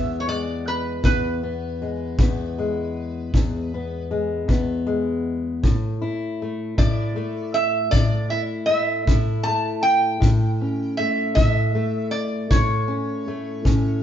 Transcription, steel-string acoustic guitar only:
Already playing: E2 G#3 B3
0.28 G#3
1.04 E2
1.43 B3
1.82 G#3
2.19 E2 B3
2.58 G#3
3.35 E2
3.74 B3
4.11 G#3
4.48 E2 B3
4.87 G#3
5.63 A2
6.02 E4
6.42 A3
6.78 A2 E4
7.16 A3
7.92 A2
8.31 E4
8.69 A3
9.08 A2 E4
9.47 A3
10.20 A2
10.61 C#4
10.99 A3
11.36 A2
11.75 A3
12.51 A2
12.88 C#4
13.28 A3
13.65 A2 C#4

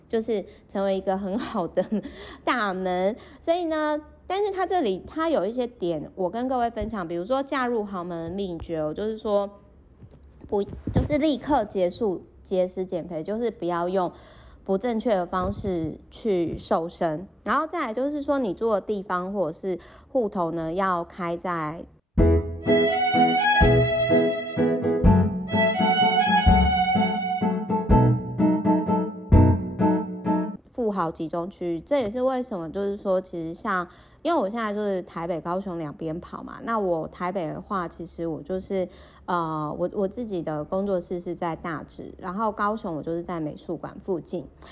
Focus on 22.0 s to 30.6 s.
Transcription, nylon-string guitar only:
22.18 E3 B3 E4 G#4
22.65 E3 B3 E4 G#4
23.14 E3 B3 E4 G#4
23.60 E3 B3 E4 G#4
24.09 E3 B3 E4 G#4
24.56 E3 B3 E4 G#4
24.82 E3 B3 E4 G#4
25.04 F#2 C#3 F#3 A3 C#4 A4
25.51 F#3 A3 C#4 A4
25.79 F#3 A3 C#4 A4
26.01 F#3 A3 C#4 A4
26.26 F#3 A3 C#4 A4
26.47 F#2 C#3 F#3 A3 C#4 A4
26.94 F#3 A3 C#4 A4
27.41 F#3 A3 C#4 A4
27.68 F#3 A3 C#4 A4
27.89 B2 F#3 A3 D#4 A4
28.38 F#3 A3 D#4 A4
28.64 F#3 A3 D#4 A4
28.86 F#3 A3 D#4 A4
29.32 B2 F#3 A3 D#4 A4
29.79 F#3 A3 D#4 A4
30.24 F#3 A3 D#4 A4

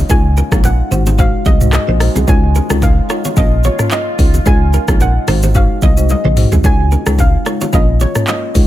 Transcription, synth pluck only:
0.11 G#5
0.65 F#5
1.20 F5
1.47 D#5
1.74 D#5
2.29 G#5
2.83 F5
3.38 D#5
3.65 C#5
3.92 D#5
4.47 G#5
5.02 F#5
5.56 F5
5.84 D#5
6.11 D#5
6.66 G#5
7.20 F5
7.74 D#5
8.01 C#5
8.29 D#5

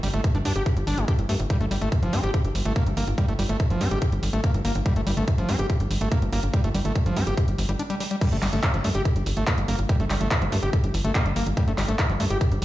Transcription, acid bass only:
0.03 G3
0.14 A3
0.35 D4
0.45 D4
0.56 G4
0.87 D4
0.98 G3
1.08 G4
1.29 A3
1.50 G3
1.61 A3
1.71 G3
1.81 A3
2.02 F3
2.13 D4
2.23 G4
2.65 A3
2.76 A#3
2.97 A#3
3.18 G3
3.28 A3
3.39 G3
3.49 A3
3.70 F3
3.81 D4
3.91 G4
4.33 A3
4.44 A#3
4.65 A#3
4.86 G3
4.96 A3
5.07 G3
5.17 A3
5.38 F3
5.49 D4
5.59 G4
6.01 A3
6.12 A#3
6.33 A#3
6.54 G3
6.64 A3
6.75 G3
6.85 A3
7.06 F3
7.17 D4
7.27 G4
7.69 G3
7.79 D4
7.90 G3
8.00 G3
8.11 G3
8.21 G3
8.32 A3
8.42 G3
8.53 A3
8.74 F3
8.84 A3
8.95 G4
9.37 A3
9.47 A#3
9.68 A#3
9.89 G3
10.00 A3
10.10 G3
10.21 A3
10.42 F3
10.52 A3
10.63 G4
11.05 A3
11.15 A#3
11.36 A#3
11.57 G3
11.68 A3
11.78 G3
11.88 A3
12.09 F3
12.20 A3
12.30 G4

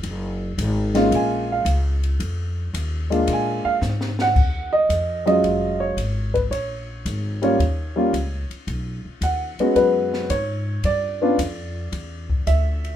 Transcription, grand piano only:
0.94 G#3 A#3 C#4 F4
1.15 G#5
1.52 F5
3.10 G#3 A#3 D4 F4
3.33 G#5
3.65 F5
4.21 F#5
4.73 D#5
5.26 F#3 G#3 C#4 F4 D#5
5.80 C#5
6.34 B4
6.51 C#5
7.42 G3 A#3 C#4 F4 C#5
7.96 G3 A#3 C#4 F4
9.23 F#5
9.60 G#3 B3 C#4 F#4
9.76 B4
10.30 C#5
10.85 D5
11.22 B3 C#4 D4 F4
12.47 E5

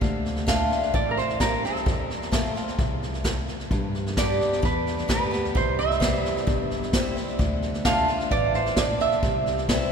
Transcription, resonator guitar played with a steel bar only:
0.49 F5
0.95 D5
1.11 A#4
1.17 C5
1.41 A#4
1.65 A4
4.18 D5
4.65 B4
5.11 B4
5.57 C5
5.79 E5
7.85 F5
8.31 D5
8.55 C5
8.78 D5
9.01 E5

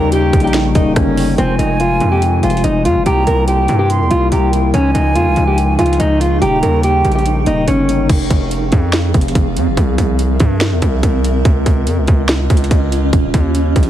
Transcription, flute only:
0.12 G5
1.38 G#5
2.43 G#5
3.06 A#5
3.48 G5
3.90 C6
4.31 A#5
4.53 G5
4.74 G#5
5.79 G#5
6.42 A#5
6.84 G5

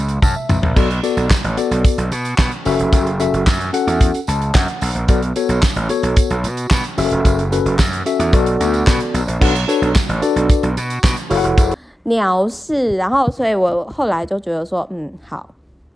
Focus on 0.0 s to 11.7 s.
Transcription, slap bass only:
Already playing: C#2
0.22 F#2
0.49 B1
0.62 A#1
0.76 B1
1.17 B1
1.44 A1
1.71 B1
1.98 B1
2.12 B2
2.39 B2
2.66 F#1
2.79 F1
2.92 F#1
3.33 F#1
3.47 F#2
3.87 E2
4.28 C#2
4.55 F#2
4.82 B1
4.95 A#1
5.09 B1
5.49 B1
5.76 A1
6.03 B1
6.30 B1
6.44 B2
6.71 B2
6.98 F#1
7.12 F1
7.25 F#1
7.65 F#1
7.79 F#2
8.19 E2
8.33 B1
8.60 D2
8.87 B2
9.14 B1
9.28 A#1
9.41 B1
9.82 B1
10.09 A1
10.36 B1
10.63 B1
10.77 B2
11.04 B2
11.30 F#1
11.44 F1
11.58 F#1

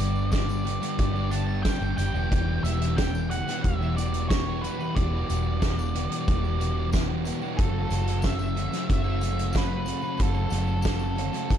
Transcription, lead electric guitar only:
Already playing: D5
0.32 D5
1.31 A5
1.63 G5
1.97 G5
2.63 E5
2.97 G5
3.30 F#5
3.63 E5
3.97 D5
4.29 C#5
4.61 B4
4.95 D5
7.57 A4
8.25 E5
8.92 E5
9.57 B4
10.22 A4

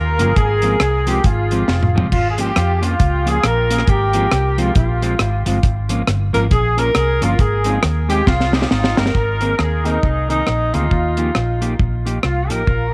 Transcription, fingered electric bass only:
Already playing: D#2
0.20 G1
0.37 G#1
0.81 C2
1.25 G#1
1.68 F1
2.12 G#1
2.57 F2
3.00 C#2
3.44 A#1
3.88 G#1
4.32 C2
4.76 A#1
5.20 G#1
5.46 G1
5.63 G#1
6.08 G1
6.34 G#1
6.52 A#1
6.96 C2
7.22 G1
7.39 G#1
7.84 D#2
8.27 C2
8.72 G#1
8.98 G1
9.15 G#1
9.59 D#2
10.04 C2
10.48 A#1
10.75 D2
10.92 D#2
11.36 A#1
11.80 A#1
12.24 C2
12.50 A1
12.68 A#1

